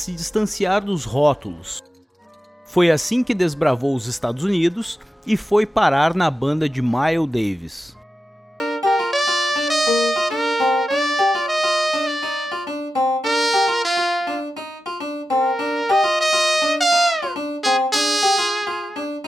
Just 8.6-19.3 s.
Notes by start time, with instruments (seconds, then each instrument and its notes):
Already playing: harpsichord D4, trumpet A#4
8.83 harpsichord G4, trumpet A#4
8.99 harpsichord F4
9.13 trumpet D5
9.28 harpsichord F4
9.56 harpsichord D4
9.70 trumpet D#5
9.87 harpsichord A#3
10.16 harpsichord F4
10.31 harpsichord D4, trumpet A#4
10.60 harpsichord C4
10.89 harpsichord D4, trumpet D5
11.19 harpsichord G4
11.35 harpsichord F4
11.49 trumpet D#5
11.63 harpsichord F4
11.94 harpsichord D4
12.07 trumpet D5
12.23 harpsichord D#4
12.52 harpsichord F4
12.67 harpsichord D4
12.95 harpsichord C4
13.24 harpsichord D4, trumpet A#4
13.53 harpsichord G4
13.68 harpsichord F4
13.85 trumpet F4
13.97 harpsichord F4
14.27 harpsichord D4
14.57 harpsichord D#4
14.86 harpsichord F4
15.00 harpsichord D4
15.30 harpsichord C4, trumpet A#4
15.59 harpsichord D4
15.89 harpsichord G4, trumpet D#5
16.04 harpsichord F4
16.21 trumpet D#5
16.33 harpsichord F4
16.62 harpsichord D4
16.81 trumpet F5
16.92 harpsichord D#4
17.23 harpsichord F4
17.36 harpsichord D4
17.64 harpsichord C4, trumpet G#4
17.92 harpsichord D4, trumpet G#4
18.23 harpsichord G4
18.38 harpsichord F4
18.67 harpsichord F4
18.96 harpsichord D4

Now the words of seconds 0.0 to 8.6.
se distanciar dos rótulos. Foi assim que desbravou os Estados Unidos e foi parar na banda de Miles Davis.